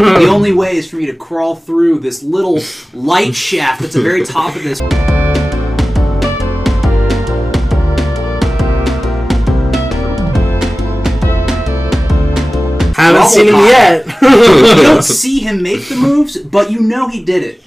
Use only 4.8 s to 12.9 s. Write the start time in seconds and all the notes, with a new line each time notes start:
Already playing: F3 A3 C4 E4 F4 A4 C5
4.91 C#2 F#4 A4 D5, kick, snare, ride
5.08 D2 D3 F#3 A3 C4 D4 F#4 A4 C5, kick, ride
5.35 snare, ride
5.52 A1 A3 C4 D4 F#4 C5, ride
5.79 kick, snare, ride
5.95 F#1 A3 C4 D4 F#4 A4, kick, ride
6.22 D5, snare, ride
6.39 F1 A3 C4 D4 F#4 A4 C5, ride
6.66 F#1, kick, snare, ride
6.83 G1 G2 G3 A#3 D4 F4 G4 A#4 D5, kick, ride
7.10 snare, ride
7.27 A#1 A#3 D4 F4 G4 C5, ride
7.54 C2, kick, snare, ride
7.71 D2 A#3 D4 F4 G4 A#4 D5, kick, ride
7.98 snare, ride
8.15 A#1 A#3 D4 F4 G4 A4, ride
8.42 B1 G4 A#4 E5, kick, snare, ride
8.59 C2 C3 G3 A#3 C4 F4 G4 A4 C5, kick, ride
8.66 A#4
8.86 snare, ride
9.03 A#1 A#3 C4 F4 G4 A#4, ride
9.30 A1, kick, snare, ride
9.47 C2 C3 G3 A#3 C4 E4 G4 A4 C5, kick, ride
9.54 A#4
9.73 E5, snare, ride
9.90 D#1 A#3 C4 E4 G4 A#4 D5, snare, ride
10.05 high tom
10.17 E1, mid tom, ride
10.27 floor tom
10.33 F1 F3 A3 C4 E4 F4 G4 A4 C5, kick, ride
10.40 A4
10.62 snare, clap, ride
10.78 G1 A3 C4 E4 F4 C5, ride
11.05 A1, kick, snare, clap, ride
11.22 E1 A3 C4 E4 F4 A4 C5 E5, kick, ride
11.48 E5, snare, clap, ride
11.66 C2 A3 C4 E4 F4 A4 D5, ride
11.92 C#2, kick, snare, clap, ride
12.09 D2 D3 F3 A3 C4 D4 F4 A4 C5, kick, ride
12.36 snare, clap, ride
12.53 C2 A3 C4 D4 F4 C5, ride
12.80 E2, kick, snare, clap, ride